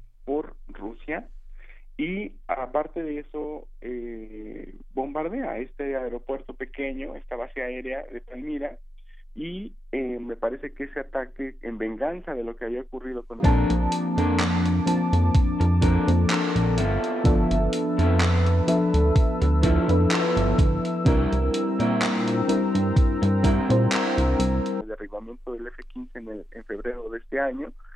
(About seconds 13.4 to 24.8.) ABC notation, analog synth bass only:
X:1
M:4/4
L:1/16
Q:"Swing 16ths" 1/4=63
K:Gm
V:1 name="Analog synth bass" clef=bass
B,,, B,,, z F,,3 z F,, F,, F,,2 F,, z B,,, G,,, z | G,,, G,,, z F,,3 z D,, z D,,2 F,, z G,,, G,,, z | C,, C,, z B,,3 z G,, G,, G,,2 B,, z C,, C,, z |]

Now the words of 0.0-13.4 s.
por Rusia. Y aparte de eso eh, bombardea este aeropuerto pequeño, esta base aérea de Palmira y eh, me parece que ese ataque en venganza de lo que había ocurrido con